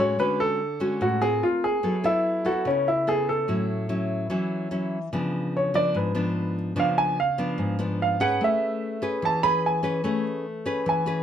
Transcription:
Already playing: nylon-string guitar A2
0.00 nylon-string guitar G#3 C#4 F#4, grand piano C#5
0.19 nylon-string guitar D3 G#3 C#4 F#4, grand piano B4
0.40 grand piano A4
0.80 nylon-string guitar G#3 C#4 F#4
1.01 nylon-string guitar A2, grand piano F#4
1.21 nylon-string guitar C4 F4 A#4, grand piano G#4
1.43 grand piano F4
1.64 grand piano G#4
1.83 nylon-string guitar F#3 B3 E4 A4
2.04 nylon-string guitar B3 E4 A4, grand piano E4
2.45 nylon-string guitar B3 E4 A4, grand piano F#4
2.65 nylon-string guitar C#3, grand piano C#4
2.88 grand piano E4
3.07 nylon-string guitar B3 E4 A4, grand piano G#4
3.29 grand piano A4
3.48 nylon-string guitar A2 F#3 C#4 E4
3.89 nylon-string guitar F#3 C#4 E4
4.30 nylon-string guitar E3 F#3 C#4 E4
4.71 nylon-string guitar F#3 C#4 E4
5.13 nylon-string guitar C#3 F3 B3 D4
5.57 grand piano C#5
5.74 nylon-string guitar F3 B3 D4, grand piano D5
5.94 nylon-string guitar G#2, grand piano B4
6.15 nylon-string guitar F3 B3 D4
6.76 nylon-string guitar C#3 F3 B3 D4, grand piano F5
6.98 grand piano G#5
7.20 grand piano F5
7.38 nylon-string guitar F3 B3 D4
7.58 nylon-string guitar G#2
7.79 nylon-string guitar F3 B3 D4
8.02 grand piano F5
8.20 nylon-string guitar C#4 G#4 B4, grand piano F#5
8.41 nylon-string guitar A3, grand piano E5
9.02 nylon-string guitar C#4 G#4 B4
9.22 nylon-string guitar E3, grand piano A5
9.43 nylon-string guitar C#4 G#4 B4, grand piano B5
9.66 grand piano G#5
9.83 nylon-string guitar C#4 G#4 B4
10.04 nylon-string guitar A3 C#4 G#4 B4
10.65 nylon-string guitar C#4 G#4 B4
10.86 nylon-string guitar E3, grand piano G#5
11.06 nylon-string guitar C#4 G#4 B4

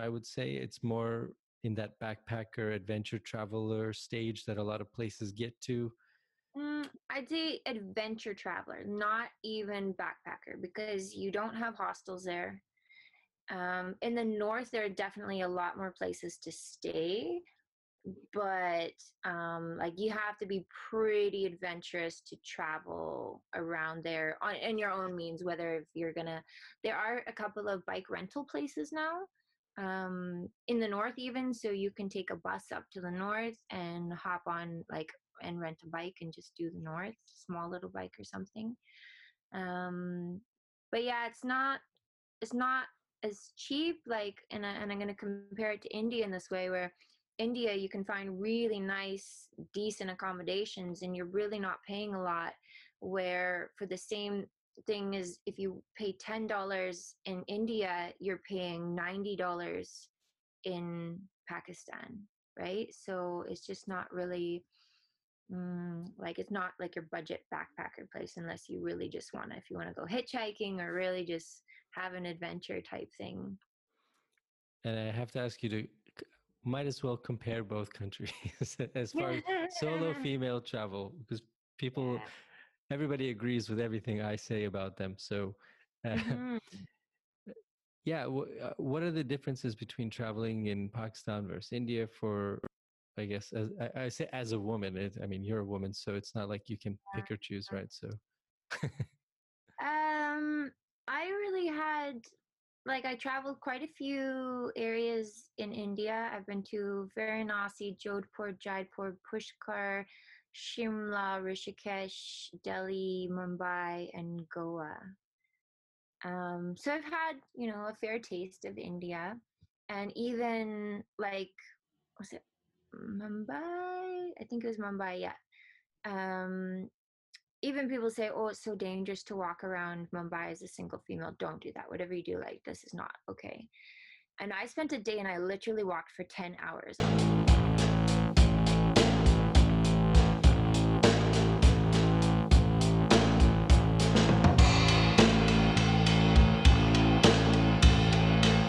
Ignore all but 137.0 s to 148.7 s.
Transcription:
Already playing: picked electric bass A1
137.19 closed hi-hat
137.48 picked electric bass A1, kick, closed hi-hat
137.78 snare, closed hi-hat
138.08 closed hi-hat
138.37 picked electric bass A1, kick, closed hi-hat
138.66 closed hi-hat
138.96 picked electric bass A1, snare, closed hi-hat
139.26 kick, closed hi-hat
139.55 picked electric bass A1, kick, closed hi-hat
139.85 closed hi-hat
140.15 kick, snare, closed hi-hat
140.44 picked electric bass A1, kick, closed hi-hat
140.74 closed hi-hat
141.03 picked electric bass A1, snare, closed hi-hat
141.33 snare, closed hi-hat
141.62 picked electric bass A1, kick, snare, closed hi-hat
141.93 snare, closed hi-hat
142.22 closed hi-hat
142.51 picked electric bass A1, kick, closed hi-hat
142.81 closed hi-hat
143.11 picked electric bass A1, snare, closed hi-hat
143.40 kick, closed hi-hat
143.70 picked electric bass A1, kick, closed hi-hat
144.00 snare, closed hi-hat
144.15 snare
144.29 mid tom
144.44 floor tom
144.58 picked electric bass A1, kick, crash
144.88 ride
145.18 picked electric bass A1, snare, ride
145.48 ride
145.76 picked electric bass A1, ride
146.06 ride
146.36 kick, ride
146.65 picked electric bass A1, kick, ride
146.95 ride
147.23 picked electric bass A1, snare, ride
147.53 ride
147.82 picked electric bass A1, kick, ride
148.12 ride
148.43 snare, ride

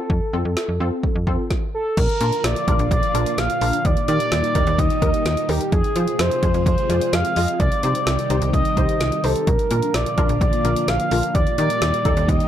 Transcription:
Already playing: analog synth lead A4
0.10 fm bass F2, kick
0.33 fm bass F2, synth pluck C4 F4 A4
0.45 fm bass F2
0.57 snare
0.69 fm bass F2
0.80 fm bass F2, synth pluck C4 F4 A4
1.03 kick
1.15 fm bass F2
1.27 fm bass F2, synth pluck C4 F4 A4, kick
1.51 kick, snare
1.74 analog synth lead A4
1.97 fm bass A#1, string machine A#2 D3 F3 D4 F4, analog synth lead A#4, kick, closed hi-hat, crash
2.09 closed hi-hat
2.21 fm bass A#2, synth pluck D4 F4 A#4, closed hi-hat
2.32 closed hi-hat
2.44 fm bass A#1, analog synth lead D5, snare, closed hi-hat
2.56 closed hi-hat
2.68 fm bass A#1, synth pluck D4 F4 A#4, kick, closed hi-hat
2.79 fm bass A#1, closed hi-hat
2.91 fm bass A#1, analog synth lead D5, kick, closed hi-hat
3.03 closed hi-hat
3.14 fm bass A#1, synth pluck D4 F4 A#4, closed hi-hat
3.26 closed hi-hat
3.38 fm bass A#1, analog synth lead F5, snare, closed hi-hat
3.50 closed hi-hat
3.61 fm bass A#1, synth pluck D4 F4 A#4, open hi-hat
3.73 closed hi-hat
3.85 fm bass D#2, string machine D#3 G3 D#4 G4, analog synth lead D5, kick, closed hi-hat
3.97 closed hi-hat
4.08 fm bass D#3, synth pluck D#4 G4 A#4, analog synth lead D5, closed hi-hat
4.20 closed hi-hat
4.32 fm bass D#2, snare, closed hi-hat
4.44 closed hi-hat
4.55 fm bass D#2, synth pluck D#4 G4 A#4, kick, closed hi-hat
4.67 fm bass D#2, closed hi-hat
4.78 fm bass D#2, analog synth lead D#5, kick, closed hi-hat
4.90 closed hi-hat
5.02 fm bass D#2, synth pluck D#4 G4 A#4, kick, closed hi-hat
5.14 closed hi-hat
5.25 fm bass D#2, snare, closed hi-hat
5.37 closed hi-hat
5.49 fm bass D#2, synth pluck D#4 G4 A#4, analog synth lead G4, open hi-hat
5.61 closed hi-hat
5.72 fm bass F2, string machine C3 F3 G#3 F4 G#4, analog synth lead G#4, kick, closed hi-hat
5.84 closed hi-hat
5.96 fm bass F3, synth pluck F4 G#4 C5, closed hi-hat
6.08 closed hi-hat
6.19 fm bass F2, analog synth lead C5, snare, closed hi-hat
6.31 closed hi-hat
6.43 fm bass F2, synth pluck F4 G#4 C5, kick, closed hi-hat
6.54 fm bass F2, closed hi-hat
6.66 fm bass F2, analog synth lead C5, kick, closed hi-hat
6.78 closed hi-hat
6.89 fm bass F2, synth pluck F4 G#4 D5, closed hi-hat
7.01 closed hi-hat
7.13 fm bass F2, analog synth lead F5, snare, closed hi-hat
7.25 closed hi-hat
7.36 fm bass F2, synth pluck F4 G#4 D#5, open hi-hat
7.48 closed hi-hat
7.60 fm bass C2, string machine D#3 G3 D#4 G4, analog synth lead D5, kick, closed hi-hat
7.72 closed hi-hat
7.83 fm bass C3, synth pluck D#4 G4 C5, analog synth lead D5, closed hi-hat
7.95 closed hi-hat
8.07 fm bass C2, snare, closed hi-hat
8.19 closed hi-hat
8.30 fm bass C2, synth pluck D#4 G4 C5, closed hi-hat
8.42 fm bass C2, closed hi-hat
8.53 fm bass C2, analog synth lead D#5, kick, closed hi-hat
8.65 closed hi-hat
8.77 fm bass C2, synth pluck D#4 G4 C5, kick, closed hi-hat
8.89 closed hi-hat
9.00 fm bass C2, snare, closed hi-hat
9.12 closed hi-hat
9.24 fm bass C2, synth pluck D#4 G4 C5, analog synth lead A4, open hi-hat
9.36 closed hi-hat
9.47 fm bass A#1, string machine A#2 D3 F3 D4 F4, analog synth lead A#4, kick, closed hi-hat
9.59 closed hi-hat
9.71 fm bass A#2, synth pluck D4 F4 A#4, closed hi-hat
9.82 closed hi-hat
9.94 fm bass A#1, analog synth lead D5, snare, closed hi-hat
10.06 closed hi-hat
10.18 fm bass A#1, synth pluck D4 F4 A#4, kick, closed hi-hat
10.29 fm bass A#1, closed hi-hat
10.41 fm bass A#1, analog synth lead D5, kick, closed hi-hat
10.53 closed hi-hat
10.65 fm bass A#1, synth pluck D4 F4 A#4, closed hi-hat
10.76 closed hi-hat
10.88 fm bass A#1, analog synth lead F5, snare, closed hi-hat
11.00 closed hi-hat
11.11 fm bass A#1, synth pluck D4 F4 A#4, open hi-hat
11.23 closed hi-hat
11.35 fm bass D#2, string machine D#3 G3 D#4 G4, analog synth lead D5, kick, closed hi-hat
11.47 closed hi-hat
11.58 fm bass D#3, synth pluck D#4 G4 A#4, analog synth lead D5, closed hi-hat
11.70 closed hi-hat
11.82 fm bass D#2, snare, closed hi-hat
11.94 closed hi-hat
12.05 fm bass D#2, synth pluck D#4 G4 A4, kick, closed hi-hat
12.17 fm bass D#2, closed hi-hat
12.28 fm bass D#2, analog synth lead D#5, kick, closed hi-hat
12.40 closed hi-hat

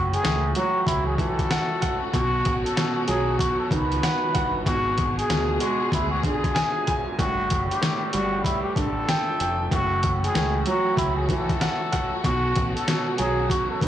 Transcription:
Already playing: fingered electric bass F#1, upright piano A2, string section E3 A3 C#4 F#4
0.13 muted trumpet G#4, closed hi-hat
0.23 fingered electric bass C#2, upright piano A2, snare, closed hi-hat
0.55 upright piano F#3, muted trumpet F#4, closed hi-hat
0.87 fingered electric bass C#2, muted trumpet E4, kick, closed hi-hat
1.06 muted trumpet G#4
1.18 upright piano E3, muted trumpet A4, kick, closed hi-hat
1.39 kick, closed hi-hat
1.51 upright piano F#5, snare, closed hi-hat
1.81 upright piano F#5, kick, closed hi-hat
2.13 fingered electric bass B1, upright piano B2, string section D#3 B3, muted trumpet F#4, kick, closed hi-hat
2.45 fingered electric bass A1, kick, closed hi-hat
2.64 muted trumpet A4, closed hi-hat
2.76 upright piano B2, snare, closed hi-hat
3.07 fingered electric bass B1, upright piano F#3, muted trumpet G#4, closed hi-hat
3.39 muted trumpet F#4, kick, closed hi-hat
3.60 muted trumpet A4
3.71 fingered electric bass C#2, upright piano D#3, muted trumpet B4, kick, closed hi-hat
3.92 closed hi-hat
4.03 upright piano F#5, snare, closed hi-hat
4.34 fingered electric bass G1, upright piano F#5, kick, closed hi-hat
4.66 fingered electric bass G#1, upright piano B2, string section D3 G#3 G#4, muted trumpet F#4, kick, closed hi-hat
4.98 kick, closed hi-hat
5.19 muted trumpet G#4, closed hi-hat
5.29 fingered electric bass D2, upright piano B2, snare, closed hi-hat
5.60 upright piano G#3, muted trumpet F#4, closed hi-hat
5.92 fingered electric bass D2, muted trumpet E4, kick, closed hi-hat
6.12 muted trumpet F#4
6.23 upright piano D3, muted trumpet G#4, kick, closed hi-hat
6.44 kick, closed hi-hat
6.55 upright piano G#5, snare, closed hi-hat
6.87 upright piano G#5, kick, closed hi-hat
7.19 fingered electric bass G1, upright piano A2, string section G3 A3 B3, muted trumpet F#4, kick, closed hi-hat
7.50 fingered electric bass F#1, kick, closed hi-hat
7.71 muted trumpet G4, closed hi-hat
7.81 upright piano A2, snare, closed hi-hat
8.13 fingered electric bass G1, upright piano G3, muted trumpet F#4, closed hi-hat
8.45 muted trumpet E4, kick, closed hi-hat
8.63 muted trumpet G4
8.76 fingered electric bass A1, upright piano D3, muted trumpet A4, kick, closed hi-hat
9.09 upright piano G5, snare, closed hi-hat
9.40 fingered electric bass F1, upright piano G5, closed hi-hat
9.71 fingered electric bass F#1, upright piano A2, string section E3 A3 C#4 F#4, muted trumpet F#4, kick, closed hi-hat
10.03 kick, closed hi-hat
10.24 muted trumpet G#4, closed hi-hat
10.34 fingered electric bass C#2, upright piano A2, snare, closed hi-hat
10.66 upright piano F#3, muted trumpet F#4, closed hi-hat
10.97 fingered electric bass C#2, muted trumpet E4, kick, closed hi-hat
11.17 muted trumpet G#4
11.28 upright piano E3, muted trumpet A4, kick, closed hi-hat
11.49 kick, closed hi-hat
11.61 upright piano F#5, snare, closed hi-hat
11.92 upright piano F#5, kick, closed hi-hat
12.23 fingered electric bass B1, upright piano B2, string section D#3 B3, muted trumpet F#4, kick, closed hi-hat
12.56 fingered electric bass A1, kick, closed hi-hat
12.75 muted trumpet A4, closed hi-hat
12.87 upright piano B2, snare, closed hi-hat
13.18 fingered electric bass B1, upright piano F#3, muted trumpet G#4, closed hi-hat
13.50 muted trumpet F#4, kick, closed hi-hat
13.71 muted trumpet A4
13.81 fingered electric bass C#2, upright piano D#3, muted trumpet B4, kick, closed hi-hat

